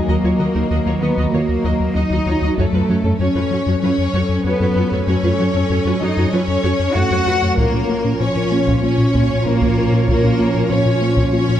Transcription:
Already playing: F#3 F#4 D#5 A#5
0.07 D#2 D#3 A#3 F#4 A#4 D#5
0.24 D#2 F#3 F4 C#5
0.39 D#2 D#3 F#4 D#5
0.54 D#2 F#3 D#4 A#4
0.70 D#2 D#3 F#4 D#5
0.86 D#2 D#4 F4 C#5
1.01 D#2 D#3 A#3 B3 F#4 B4 D#5
1.17 D#2 D#3 F#4 D#5
1.32 D#2 D#3 A#3 F4 A#4 C#5
1.49 D#2
1.64 D#2 D#3 F#4 D#5
1.80 D#2
1.94 D#2 F#3 D#4 F#4 D#5
2.10 D#2 D#3 F#4 D#5
2.26 D#2 D#4 F4 C#5
2.42 D#2 F#3 F#4 D#5
2.57 F#2 F#3 A3 C#4 F#4 A4 C#5, taiko
2.73 F#2 A3 F4 B4
2.89 F#2 F#3 C#4 F#4 C#5
3.04 F#2 A3 C#4 A4
3.19 F#2 F#3 C#4 F#4 C#5
3.35 F#2 F4 F#4 B4
3.51 F#2 F#3 C#4 F#4 C#5
3.67 F#2 F#3 F#4 C#5
3.82 F#2 F#3 C#4 F4 B4 C#5
3.98 F#2
4.14 F#2 F#3 F#4 C#5
4.29 F#2
4.44 F#2 A3 B3 F#4 B4 C#5
4.60 F#2 F#3 F#4 C#5
4.76 F#2 F4 F#4 B4
4.92 F#2 A3 F#4 C#5
5.07 F#2 F#3 C#4 F#4 C#5
5.23 F#2 A3 F4 B4
5.39 F#2 F#3 C#4 F#4 C#5
5.54 F#2 A3 C#4 A4
5.70 F#2 F#3 F#4 C#5
5.85 F#2 F4 F#4 B4
6.01 F#2 F#3 C#4 D#4 F#4 C#5 D#5
6.17 F#2 F#3 F#4 C#5
6.32 F#2 F#3 C#4 F4 B4 C#5
6.48 F#2
6.64 F#2 F#3 F#4 C#5
6.79 F#2
6.95 F#2 A3 F#4 C#5 F#5
7.11 F#2 F#3 F#4 C#5
7.26 F#2 F4 F#4 B4
7.42 F#2 A3 F#4 C#5
7.57 A#1 A#2 F3 A#3 C#4 F4 A#4 C#5, taiko
7.74 A#2 C#4
7.90 A#3 F4
8.05 A#2 C#4
8.20 A#2 A#3 C#4 C#5
8.36 A#2 A#4
8.52 A#3 F4
8.67 A#2 A#3, taiko
8.83 A#3 C#4 F4 C#5
8.98 A#2
9.14 A#2 A#3, taiko
9.30 A#2
9.45 A#2 A#3 C#4 A#4
9.61 A#2 A#3, taiko
9.77 A#2 A#4
9.92 A#2 C#4
10.08 A#2 A#3 A#4, taiko
10.24 A#2 C#4
10.39 A#3 F4
10.54 A#2 C#4
10.70 A#2 A#3 C#4 C#5
10.86 A#2 A#4
11.02 A#3 F4
11.17 A#2 A#3, taiko
11.33 A#3 C#4 F4 C#5
11.48 A#2

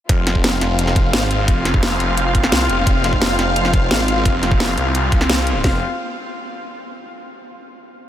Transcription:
0.09 F1 C4 F4 F5, kick, closed hi-hat
0.27 snare, closed hi-hat
0.35 kick
0.44 snare, closed hi-hat
0.61 F1, snare, closed hi-hat
0.79 closed hi-hat
0.87 snare
0.96 kick, closed hi-hat
1.13 G#1, snare, closed hi-hat
1.31 closed hi-hat
1.48 F1, kick, closed hi-hat
1.65 snare, closed hi-hat
1.74 kick
1.83 snare, closed hi-hat
2.00 F1, closed hi-hat
2.17 closed hi-hat
2.35 kick, closed hi-hat
2.44 snare
2.52 C2, snare, closed hi-hat
2.69 F1, closed hi-hat
2.87 F1, kick, closed hi-hat
3.04 snare, closed hi-hat
3.13 kick
3.22 snare, closed hi-hat
3.39 F1, snare, closed hi-hat
3.56 closed hi-hat
3.65 snare
3.73 kick, closed hi-hat
3.91 G#1, snare, closed hi-hat
4.08 closed hi-hat
4.25 F1, kick, closed hi-hat
4.43 snare, closed hi-hat
4.51 kick
4.60 snare, closed hi-hat
4.78 C2, closed hi-hat
4.95 closed hi-hat
5.12 C2, kick, closed hi-hat
5.21 snare
5.29 C2, snare, closed hi-hat
5.47 closed hi-hat
5.64 F1 C4 F4 F5, kick, snare

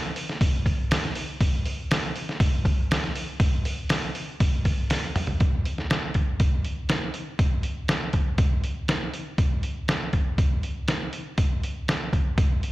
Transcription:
0.16 open hi-hat
0.29 snare
0.41 kick, open hi-hat
0.66 kick, open hi-hat
0.91 snare, open hi-hat
1.05 snare
1.15 open hi-hat
1.41 kick, open hi-hat
1.65 open hi-hat
1.91 snare, open hi-hat
2.16 open hi-hat
2.29 snare
2.40 kick, open hi-hat
2.65 kick, open hi-hat
2.91 snare, open hi-hat
3.04 snare
3.16 open hi-hat
3.40 kick, open hi-hat
3.65 open hi-hat
3.89 snare, open hi-hat
4.15 open hi-hat
4.40 kick, open hi-hat
4.65 kick, open hi-hat
4.90 snare, open hi-hat
5.16 mid tom, open hi-hat
5.27 floor tom
5.40 kick, open hi-hat
5.65 open hi-hat
5.78 snare
5.90 snare, open hi-hat
6.14 kick, open hi-hat
6.40 kick, open hi-hat
6.65 open hi-hat
6.89 snare, open hi-hat
7.14 open hi-hat
7.39 kick, open hi-hat
7.63 open hi-hat
7.88 snare, open hi-hat
8.13 kick, open hi-hat
8.38 kick, open hi-hat
8.64 open hi-hat
8.88 snare, open hi-hat
9.14 open hi-hat
9.38 kick, open hi-hat
9.63 open hi-hat
9.88 snare, open hi-hat
10.13 kick, open hi-hat
10.38 kick, open hi-hat
10.63 open hi-hat
10.88 snare, open hi-hat
11.13 open hi-hat
11.38 kick, open hi-hat
11.63 open hi-hat
11.88 snare, open hi-hat
12.13 kick, open hi-hat
12.38 kick, open hi-hat
12.63 open hi-hat

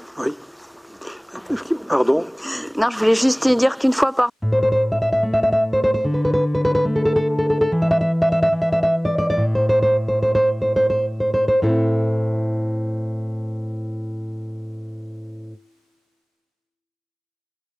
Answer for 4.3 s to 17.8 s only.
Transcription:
4.42 A2
4.52 C5
4.63 C5
4.72 C5
4.92 E5
5.02 E5
5.13 E5
5.23 A3
5.34 E5
5.43 E5
5.53 E5
5.73 C5
5.84 C5
5.94 C5
6.05 D3
6.14 B4
6.25 B4
6.34 B4
6.55 B4
6.65 B4
6.75 B4
6.85 A3
6.96 A4
7.06 A4
7.16 A4
7.39 A4
7.50 A4
7.61 A4
7.72 E3
7.82 E5
7.91 E5
8.01 E5
8.22 E5
8.32 E5
8.43 E5
8.52 E3
8.62 E5
8.72 E5
8.83 E5
9.05 D5
9.18 D5
9.30 D5
9.37 A2
9.55 C5
9.69 C5
9.83 C5
10.08 C5
10.23 C5
10.35 C5
10.62 C5
10.76 C5
10.90 C5
11.20 C5
11.34 C5
11.48 C5
11.62 A2 C4 E4 A4 C5

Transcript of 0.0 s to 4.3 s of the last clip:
Oui. Pardon non, je voulais juste te dire qu'une fois par